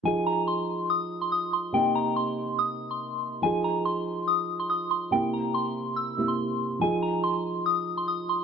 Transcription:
X:1
M:4/4
L:1/16
Q:1/4=142
K:Fm
V:1 name="Synth bell"
a2 b2 c'4 e'3 c' e'2 c'2 | g2 b2 c'4 e'3 c'4- c' | a2 b2 c'4 e'3 c' e'2 c'2 | g2 b2 c'4 =e'3 c'4- c' |
a2 b2 c'4 e'3 c' e'2 c'2 |]
V:2 name="Felt piano"
[F,EA]16 | [C,B,E]16 | [F,EA]16 | [C,B,=E]8- [C,B,E]2 [C,B,E]6 |
[F,EA]16 |]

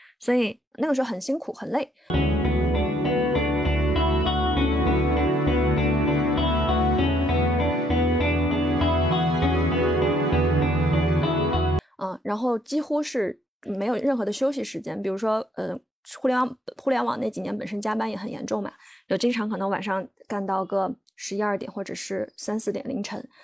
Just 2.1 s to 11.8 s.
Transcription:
X:1
M:4/4
L:1/16
Q:1/4=99
K:Dlyd
V:1 name="Clean electric guitar"
C2 B,2 D2 B,2 D2 D2 E2 F2 | C2 B,2 D2 B,2 D2 D2 E2 F2 | C2 B,2 D2 B,2 D2 D2 E2 F2 | C2 B,2 D2 B,2 D2 D2 E2 F2 |]
V:2 name="Ambient pad"
[D,A,B,EF]16- | [D,A,B,EF]16 | [D,E,FG]16- | [D,E,FG]16 |]
V:3 name="Analog synth bass" clef=bass
D,,2 D,,3 z D,,2 D,,2 D,,2 D,,2 D,,2 | D,,2 D,,3 z D,,2 D,,2 D,,2 D,,2 D,,2 | E,,2 E,,3 z E,,2 E,,2 E,,2 E,,2 E,,2 | E,,2 E,,3 z E,,2 E,,2 E,,2 E,,2 E,,2 |]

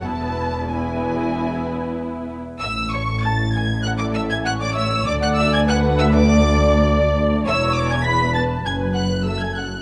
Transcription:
X:1
M:4/4
L:1/16
Q:1/4=98
K:A
V:1 name="Violin section"
a4 g8- g2 z2 | e'2 c'2 a'2 g'2 f' d' e' g' f' d' e'2 | d' f' e' g' f'2 e' d'6- d' z2 | e'2 d' g' b'2 a'2 g'2 f'2 e' g' f'2 |]
V:2 name="Violin section"
[EB]4 [EB]8- [EB]2 z2 | e2 c2 a2 g2 f d e g f d e2 | d f e g f2 e d6- d z2 | e2 d g b2 a2 g2 f2 e g f2 |]
V:3 name="Viola section"
[B,E]4 [B,E]8- [B,E]2 z2 | z8 A4 c4 | d4 B4 d8 | c4 B4 B4 A4 |]
V:4 name="Cello section" clef=bass
E,,12- E,,2 z2 | A,,16 | D,,16 | E,,8 F,,8 |]
V:5 name="Double bass section" clef=bass
E,,,12- E,,,2 z2 | A,,,16 | D,,16 | E,,,8 F,,,8 |]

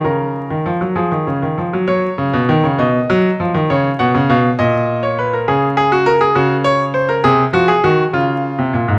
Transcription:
X:1
M:6/8
L:1/16
Q:3/8=67
K:F#
V:1 name="Grand piano"
A6 G6 | c6 d6 | c2 f2 e2 d3 c B A | G2 G F A G F2 c2 ^B A |
G2 F G F2 E6 |]
V:2 name="Grand piano" clef=bass
C,3 D, E, F, E, D, C, D, E, F, | F,2 C, B,, D, C, B,,2 F,2 E, D, | C,2 B,, C, B,,2 A,,6 | C,6 C,6 |
^B,,2 E,2 D,2 C,3 B,, A,, G,, |]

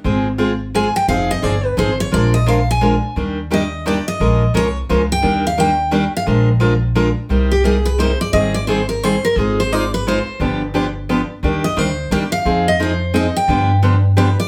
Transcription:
X:1
M:3/4
L:1/16
Q:"Swing" 1/4=174
K:Bbmix
V:1 name="Steel-string acoustic guitar"
z8 a2 g2 | f2 e2 d2 _c2 =c2 _d2 | d2 e2 f2 a6 | z4 e4 d2 e2- |
e4 _d2 z4 g2- | g2 f2 g6 f2 | z12 | [K:Cm] z2 G2 A2 =B2 c2 d2 |
e2 d2 c2 B2 c2 B2 | A2 c2 d2 =B2 c4 | z12 | z2 e2 c4 d2 f2- |
f2 e2 c4 e2 g2- | g4 z4 =B2 d2 |]
V:2 name="Steel-string acoustic guitar"
[A,CFA]2 z2 [A,CFA] z3 [A,CFA] z3 | [F,CEA]2 z2 [F,CEA] z3 [F,CEA] z3 | [F,A,DFB]2 z2 [F,A,DFB] z3 [F,A,DFB] z3 | [E,G,B,DG]2 z2 [E,G,B,DG] z3 [E,G,B,DG] z3 |
[F,A,_DFB]2 z2 [F,A,DFB] z3 [F,A,DFB] z3 | [E,G,B,DG]2 z2 [E,G,B,DG] z3 [E,G,B,DG] z3 | [F,A,DFB]2 z2 [F,A,DFB] z3 [F,A,DFB] z3 | [K:Cm] [C,G,B,EG]2 z2 [C,G,B,EG] z3 [C,G,B,EG] z3 |
[E,G,CEA]2 z2 [E,G,CEA] z3 [E,G,CEA] z3 | [A,EFc]2 z2 [A,EFc] z3 [A,EFc] z3 | [D,F,=B,DG]2 z2 [D,F,B,DG] z3 [D,F,B,DG] z3 | [E,G,B,DG]2 z2 [E,G,B,DG] z3 [E,G,B,DG] z3 |
[F,CEA]2 z2 [F,CEA] z3 [F,CEA] z3 | [D,F,=B,DG]2 z2 [D,F,B,DG] z3 [D,F,B,DG] z3 |]
V:3 name="Upright bass" clef=bass
A,,,12 | F,,,4 G,,,4 A,,,4 | B,,,12 | E,,12 |
B,,,4 C,,4 _D,,4 | E,,12 | B,,,12 | [K:Cm] C,,12 |
A,,,12 | A,,,12 | G,,,12 | E,,4 D,,4 E,,4 |
F,,12 | G,,12 |]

